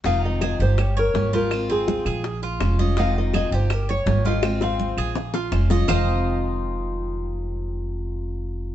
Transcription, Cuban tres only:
X:1
M:4/4
L:1/8
Q:1/4=164
K:Fm
V:1 name="Cuban tres"
E2 A G2 d2 F- | F C2 A2 F2 e | E2 A G2 d2 F- | F C2 A2 F2 e |
[Fce]8- | [Fce]8 |]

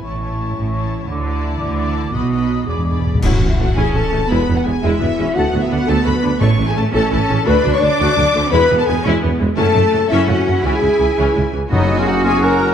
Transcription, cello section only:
X:1
M:6/8
L:1/16
Q:3/8=113
K:E
V:1 name="Cello section"
A,,6 A,,6 | =D,6 D,6 | B,,6 E,,6 | [K:A] z6 C6 |
B,6 G,2 B,2 C2 | B,12 | A,6 C6 | D12 |
B,6 C2 B,2 G,2 | A,6 C6 | E8- E z3 | [K:F#] F12 |]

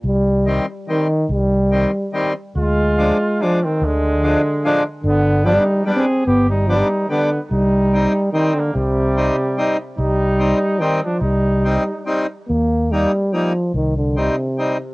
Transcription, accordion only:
X:1
M:3/4
L:1/8
Q:1/4=145
K:Cm
V:1 name="Accordion"
z2 [E,G,C] z [E,G,C] z | z2 [E,G,C] z [E,G,C] z | z2 [F,A,D] z [F,A,D] z | z2 [F,A,D] z [F,A,D] z |
z2 [G,=B,D] z [G,B,D] z | z2 [G,=B,D] z [G,B,D] z | z2 [G,CE] z [G,CE] z | z2 [G,CE] z [G,CE] z |
z2 [G,CE] z [G,CE] z | z2 [G,CE] z [G,CE] z | [K:Eb] z2 [G,B,E] z [G,B,E] z | z2 [G,CE] z [G,CE] z |]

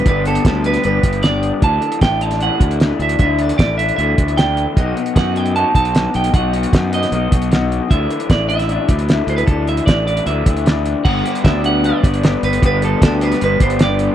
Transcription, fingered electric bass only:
X:1
M:4/4
L:1/8
Q:1/4=153
K:G
V:1 name="Fingered electric bass" clef=bass
G,,,2 D,,2 G,,, G,,,3 | D,, z A,,,3 D,,2 D,, | D,,2 A,,,2 D,, D,,3 | B,,, z F,,3 B,,,2 B,,, |
B,,,2 F,,2 B,,, B,,,3 | D,, z A,,,3 D,,2 D,, | D,,2 A,,,2 D,, D,,3 | G,,, z D,,3 G,,,2 G,,, |
G,,,2 D,,2 G,,, G,,,3 |]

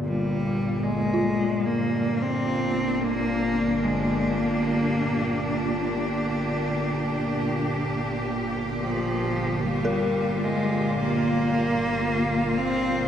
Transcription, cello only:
X:1
M:4/4
L:1/16
Q:1/4=55
K:Gphr
V:1 name="Cello"
G,3 A,3 B,2 C3 B,3 A,2 | B,6 z8 z2 | F,3 G,3 A,2 B,6 C2 |]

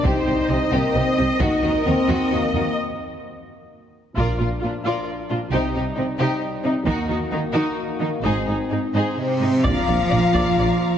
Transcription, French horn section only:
X:1
M:3/4
L:1/8
Q:1/4=132
K:Bbmix
V:1 name="French horn section"
E3 B, C2 | E2 C2 B,2 | z6 | [F,D]6 |
[G,E]6 | [B,_G]6 | [CE]4 C2 | F6 |]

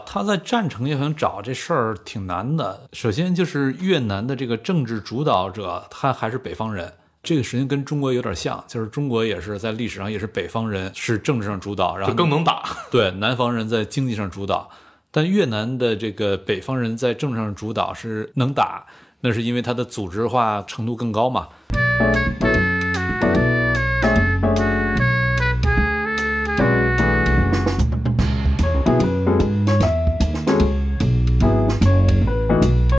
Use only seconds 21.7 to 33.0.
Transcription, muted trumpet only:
X:1
M:4/4
L:1/8
Q:"Swing" 1/4=149
K:C#phr
V:1 name="Muted trumpet"
d2 c A3 F2 | d2 c A2 z F2 | c2 B G2 A2 G | F6 z2 |
z8 | z8 | z8 |]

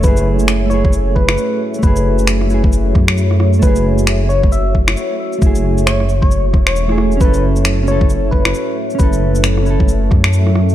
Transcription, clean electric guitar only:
X:1
M:4/4
L:1/16
Q:"Swing 16ths" 1/4=134
K:F#m
V:1 name="Clean electric guitar"
[A,EG]6 [A,EG]8- [A,EG]2 | [A,EG]6 [A,EG]8- [A,EG]2 | [A,EG]6 z8 z2 | [A,EG]6 z6 z [A,EG]3 |
[CEA]6 [CEA]8- [CEA]2 | [CEA]6 [CEA]8- [CEA]2 |]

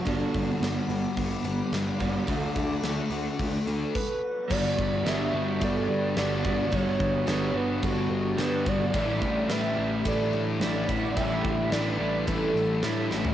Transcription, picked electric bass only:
X:1
M:4/4
L:1/8
Q:1/4=108
K:Glyd
V:1 name="Picked electric bass" clef=bass
G,,, G,,, G,,, G,,, G,,, G,,, G,,, G,,, | D,, D,, D,, D,, D,, D,, z2 | G,,, G,,, G,,, G,,, G,,, G,, G,,, G,,, | G,,, G,,, G,,, G,,, G,,, G,,, G,, G,,, |
A,,, A,,, A,,, A,,, A,,, A,, A,,, A,,, | A,,, A,,, A,,, A,,, A,,, A,,, A,, A,,, |]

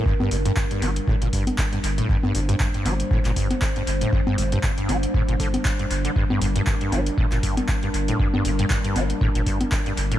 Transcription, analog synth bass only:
X:1
M:4/4
L:1/16
Q:"Swing 16ths" 1/4=118
K:Gm
V:1 name="Analog synth bass" clef=bass
z2 G,,, z3 G,,, z2 G,,, G,,, z3 G,,, z | z2 G,,, z3 G,,, z2 G,,, G,,, z3 G,,, z | z2 G,,, z3 G,,, z2 G,,, G,,, z3 G,,, z | z2 G,,, z3 G,,, z2 G,,, G,,, z3 G,,, z |
z2 G,,, z3 G,,, z2 G,,, G,,, z3 G,,, z |]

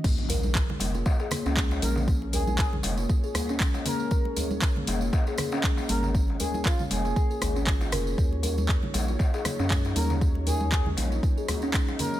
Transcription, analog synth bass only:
X:1
M:4/4
L:1/16
Q:"Swing 16ths" 1/4=118
K:Bbm
V:1 name="Analog synth bass" clef=bass
B,,,4- B,,, z F,,,2 z3 D,,3 B,,,2- | B,,,6 F,,,2 z8 | z6 F,,,2 z6 A,,,2- | A,,,2 z4 F,,,2 z2 A,,,4 F,,,2 |
E,,4- E,, z B,,,2 z3 G,,3 E,,2- | E,,6 B,,,2 z8 |]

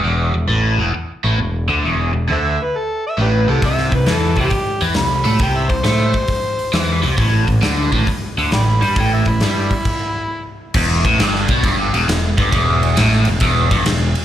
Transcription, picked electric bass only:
X:1
M:4/4
L:1/8
Q:"Swing" 1/4=135
K:Em
V:1 name="Picked electric bass" clef=bass
E,,, E,,, A,,, E,,, z A,,, E,,, D,, | E,,, E,,, D,, z3 A,,, C,, | C,, C,, E,, C,, z E,, C,, A,, | C,, C,, A,, z3 E,, C,, |
A,,, A,,, D,, A,,, z D,, A,,, G,, | A,,, A,,, G,, z4 z | E,,, A,,, G,,, B,,, G,,, E,,, E,,, G,,, | E,,,2 A,,, E,,, E,,, G,,, E,,, z |]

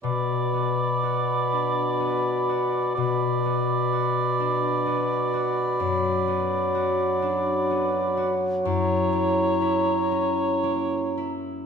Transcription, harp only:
X:1
M:3/4
L:1/8
Q:1/4=62
K:Bm
V:1 name="Harp"
B,, B, F D B, F | B,, B, F D B, F | F,, B, F D B, F | F,, ^A, E C A, E |]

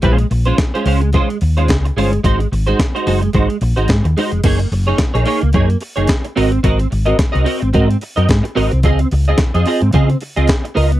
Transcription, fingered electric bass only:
X:1
M:4/4
L:1/16
Q:"Swing 16ths" 1/4=109
K:Abmix
V:1 name="Fingered electric bass" clef=bass
B,,,2 B,,,2 z2 D,,3 z E,,2 D,,2 =G,,,2 | A,,,2 A,,,2 z2 G,,,2 A,,, z B,,, A,,, A,, E,, z F,,, | G,,,2 G,,,2 z B,,, z D,, G,,2 z G,,, z2 A,,,2 | A,,,2 A,,,2 z C,, z A,,, A,,2 z G,, A,, z A,,, C,, |
D,,2 D,,2 z F,, z A,, D,2 z D,, z2 D,,2 |]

